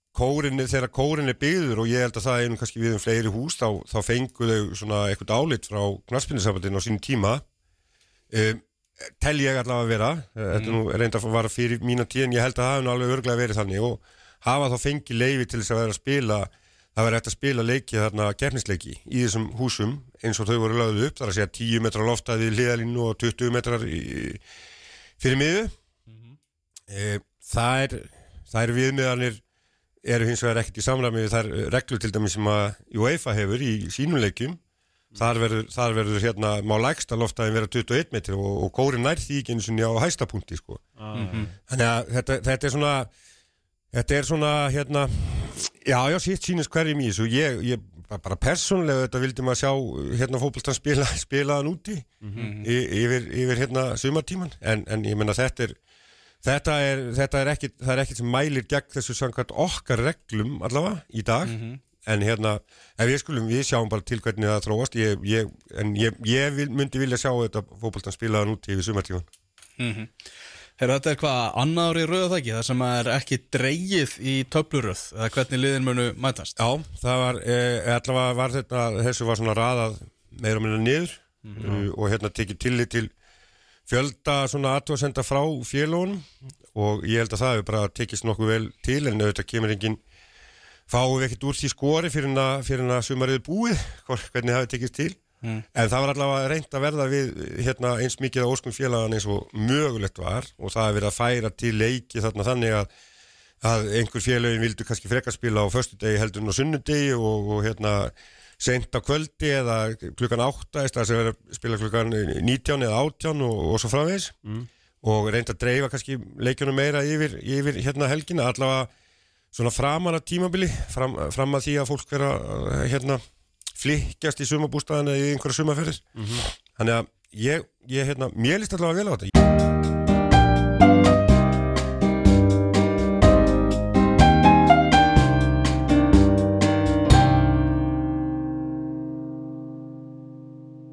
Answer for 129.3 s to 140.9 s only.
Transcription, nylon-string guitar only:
\new Staff \with { instrumentName = "Nylon-string guitar" } { \time 4/4 \key c \minor \tempo 4 = 124 << { <g bes>4. <g bes d'>4. <f b d'>8 r8 | <g bes ees'>4 r8 <g bes ees'>4. <g bes ees'>4 | <g c' ees'>4 r8 <g c' ees'>4 <g c' ees'>4 <ees bes d'>8~ | <ees bes d'>4. <ees bes d'>4. <ees bes d'>4 |
<c ees bes d'>1~ | <c ees bes d'>1 | } \\ { ees2 bes,4 r4 | c2 g,2 | aes,2 ees2 | c2 g,2 |
r1 | r1 | } >> }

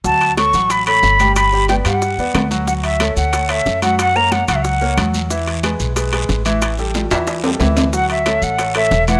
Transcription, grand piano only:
\new Staff \with { instrumentName = "Grand piano" } { \time 4/4 \key d \major \tempo 4 = 183 <fis fis' fis''>4 <a a' cis''>8 <fis fis' fis''>4 <a a' cis''>4 <g g' g''>8~ | <g g' g''>8 <g g' g''>8 <b b' d''>8 <g g' fis''>4 <b b' d''>4 <fis fis' fis''>8 | <fis fis' fis''>4 <a a' cis''>4 <a a' cis''>8 <a a' cis''>4 <fis fis' fis''>8~ | <fis fis' fis''>8 <ais ais' cis''>4 <fis fis' fis''>4 <ais ais' cis''>8 <fis fis' fis''>4 |
<e e' e''>4 <gis gis' b'>4 <gis gis' b'>8 <gis gis' b'>4 <e e' e''>8~ | <e e' e''>8 <g g' a'>4 <e e' e''>4 <g g' a'>8 <e e' e''>4 | <fis fis' fis''>4 <a a' cis''>4 <a a' cis''>8 <a a' cis''>4 <e e' e''>8 | }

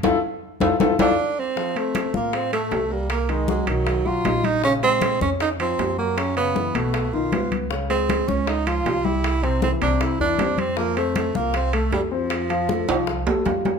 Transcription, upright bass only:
\new Staff \with { instrumentName = "Upright bass" } { \clef bass \time 4/4 \key c \mixolydian \tempo 4 = 156 f,8 r4 f,8 f,8 f,8 r4 | r4. a,4. c,4~ | c,4. b,,4 b,,8 bes,,4~ | bes,,4. f,4. ges,4~ |
ges,4. b,,4 b,,8 cis,4~ | cis,4. des,4. c,4~ | c,4. c,4 e,8 f,4~ | f,4. c,4. f,4~ |
f,4. c,4 e,8 f,4 | }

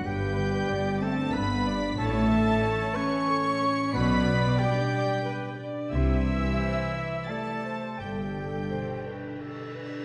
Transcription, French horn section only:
\new Staff \with { instrumentName = "French horn section" } { \time 3/4 \key g \major \tempo 4 = 92 g4. a8 b4 | a4. cis'4. | b4 g4. r8 | e2 a4 |
g2 r4 | }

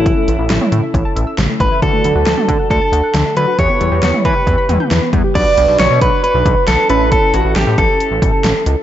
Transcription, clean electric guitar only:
\new Staff \with { instrumentName = "Clean electric guitar" } { \time 4/4 \key a \mixolydian \tempo 4 = 136 e'2.~ e'8 b'8 | a'2 a'4. b'8 | cis''4. b'2 r8 | d''4 cis''8 b'8 b'4 a'8 b'8 |
a'8 fis'8 g'8 a'2 r8 | }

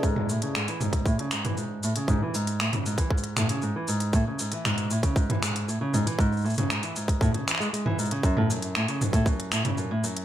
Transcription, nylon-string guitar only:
\new Staff \with { instrumentName = "Nylon-string guitar" } { \clef bass \time 4/4 \key fis \minor \tempo 4 = 117 gis,8 a,16 cis16 gis,16 e16 gis,8 a,16 cis16 gis,16 e16 gis,8 a,16 cis16 | gis,16 e16 gis,8 a,16 cis16 gis,16 e16 gis,8 a,16 cis16 gis,16 e16 gis,8 | a,16 cis16 gis,16 e16 gis,8 a,16 cis16 gis,16 e16 gis,8 a,16 cis16 gis,16 e16 | gis,8 a,16 cis16 gis,16 e16 gis,8 a,16 cis16 e16 gis16 gis16 e16 gis,16 cis16 |
fis,16 a,16 fis,8 a,16 cis16 fis,16 a,16 fis,8 a,16 cis16 fis,16 a,16 fis,8 | }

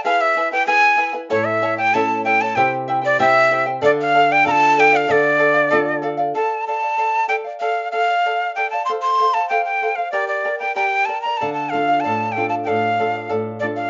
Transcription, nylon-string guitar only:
\new Staff \with { instrumentName = "Nylon-string guitar" } { \time 2/4 \key d \minor \tempo 4 = 95 r2 | a,4 <cis' e' a'>4 | c4 <c' e' g'>4 | d4 <d' f' a'>4 |
d4 <d' f' a'>4 | r2 | r2 | r2 |
r2 | d8 <d' f' a'>8 a,8 <d' f' a'>8 | a,8 <d' f' a'>8 a,8 <d' f' a'>8 | }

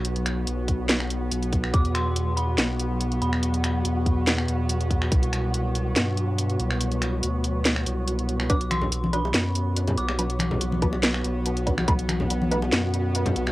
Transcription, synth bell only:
\new Staff \with { instrumentName = "Synth bell" } { \time 4/4 \key b \phrygian \tempo 4 = 142 r1 | d'''8 c'''4 b''2 b''8~ | b''2~ b''8 r4. | r1 |
r1 | d'''8 c'''4 b''2 d'''8~ | d'''2~ d'''8 r4. | r1 | }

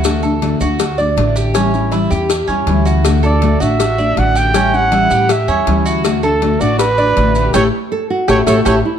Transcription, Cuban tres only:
\new Staff \with { instrumentName = "Cuban tres" } { \time 4/4 \key d \major \tempo 4 = 160 fis'8 a'4 fis'4 d''4 g'8 | cis'4 e'8 g'4 cis'4 fis'8~ | fis'8 a'4 fis'4 d''4 g'8 | cis'4 e'8 g'4 cis'4 fis'8~ |
fis'8 a'4 fis'4 d''4 g'8 | <e' g' a'>8 r4. <e' g' a'>8 <e' g' a'>8 <e' g' a'>8 r8 | }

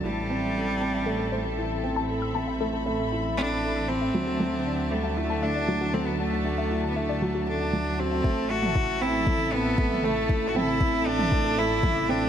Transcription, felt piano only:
\new Staff \with { instrumentName = "Felt piano" } { \time 4/4 \key a \dorian \tempo 4 = 117 e'8 c'8 a'8 c'8 a8 a8 e'8 c'8 | a'8 c'8 a8 a8 e'8 c'8 a'8 c'8 | fis8 fis8 d'8 a8 e'8 a8 fis8 fis8 | d'8 a8 e'8 a8 fis8 a'8 fis8 fis'8 |
a8 a8 e'8 c'8 a'8 c'8 a8 a8 | e'8 c'8 a'8 c'8 a8 a8 e'8 c'8 | }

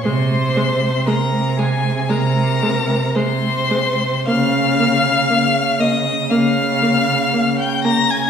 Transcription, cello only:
\new Staff \with { instrumentName = "Cello" } { \clef bass \time 4/4 \key aes \major \tempo 4 = 58 c4 c4 c4 c4 | des4 des4 des4 des4 | }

